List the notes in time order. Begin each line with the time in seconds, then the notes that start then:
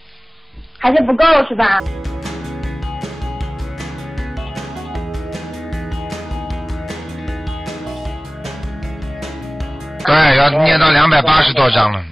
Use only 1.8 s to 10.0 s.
Already playing: C#2 E4 B4 C#5 B5
1.86 C#3 E3 B3 C#4 G#4, kick, closed hi-hat
2.05 C#2 B3 C#4 G#4, kick, clap, closed hi-hat
2.23 C#2 E3 B3 C#4 G#4, snare, clap, closed hi-hat
2.44 C#2 B3 C#4 G#4, closed hi-hat
2.63 C#2 C#3 E3 B3 C#4 G#4, kick, closed hi-hat
2.83 C#2 B3 C#4 G#4, kick, closed hi-hat
3.02 C#2 E3 B3 C#4 G#4, snare, clap, closed hi-hat
3.22 B1 B3 C#4 G#4, kick, closed hi-hat
3.41 C#2 C#3 E3 B3 C#4 G#4, kick, closed hi-hat
3.59 C#2 C#4 G#4, kick, clap, closed hi-hat
3.64 B3
3.79 C#2 E3 B3 C#4 G#4, snare, clap, closed hi-hat
3.98 C#2 B3 C#4 G#4, closed hi-hat
4.18 C#2 C#3 E3 B3 C#4 G#4, kick, closed hi-hat
4.37 C#2 B3 C#4 F#4 G#4 E5, kick, closed hi-hat
4.47 G#4
4.56 C#2 E3 B3 C#4 G#4 G#5, snare, clap, closed hi-hat
4.75 D#2 B3 C#4 F#4 G#4 F#5, closed hi-hat
4.85 G#4
4.94 E2 E3 B3 D#4 E4 G#4 D#5, kick, closed hi-hat
5.14 E2 B3 D#4 G#4, kick, clap, closed hi-hat
5.33 E2 E3 B3 D#4 G#4, snare, clap, closed hi-hat
5.53 E2 B3 D#4 G#4, closed hi-hat
5.73 E2 E3 B3 D#4 G#4, kick, closed hi-hat
5.92 E2 B3 D#4 G#4, kick, closed hi-hat
6.10 E2 E3 B3 D#4, snare, clap, closed hi-hat
6.15 G#4
6.31 D#2 B3 D#4 G#4, kick, closed hi-hat
6.50 E2 E3 B3 D#4 G#4, kick, closed hi-hat
6.69 E2 B3 D#4 G#4, kick, clap, closed hi-hat
6.88 E2 E3 B3 D#4 G#4, snare, clap, closed hi-hat
7.08 E2 B3 C#4 D#4 G#4, closed hi-hat
7.18 D#4
7.28 E2 E3 B3 D#4 G#4, kick, closed hi-hat
7.47 E2 B3 D#4 G#4 G#5, kick, closed hi-hat
7.66 E2 E3 B3 D#4 G#4 D#5, snare, clap, closed hi-hat
7.86 B1 B3 D#4 F#4 G#4 E5, open hi-hat
7.96 G#4
8.05 C#2 C#3 E3 C#4 E4 G#4, kick, closed hi-hat
8.24 C#2 G#3 C#4 E4 G#4, closed hi-hat
8.44 C#2 C#3 E3 C#4 E4 G#4, snare, closed hi-hat
8.63 C#2 G#3 C#4 E4 G#4, kick, closed hi-hat
8.82 C#2 E3 C#4 E4 G#4, kick, closed hi-hat
9.02 C#2 G#3 C#4 E4 G#4, kick, closed hi-hat
9.22 C#2 C#3 E3 C#4 E4 G#4, snare, closed hi-hat
9.41 B1 G#3 C#4 E4 G#4, closed hi-hat
9.60 C#2 C#3 E3 C#4 E4 G#4, kick, closed hi-hat
9.80 C#2 G#3 C#4 E4 G#4, closed hi-hat
9.99 C#2 C#3 E3 C#4, snare, closed hi-hat